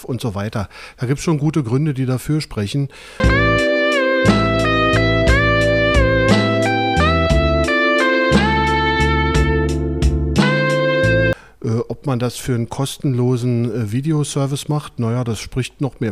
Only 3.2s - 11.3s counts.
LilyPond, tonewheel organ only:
\new Staff \with { instrumentName = "Tonewheel organ" } { \time 12/8 \key a \minor \tempo 4. = 59 <c' e' g' b'>1. | <c' e' f' a'>1. | }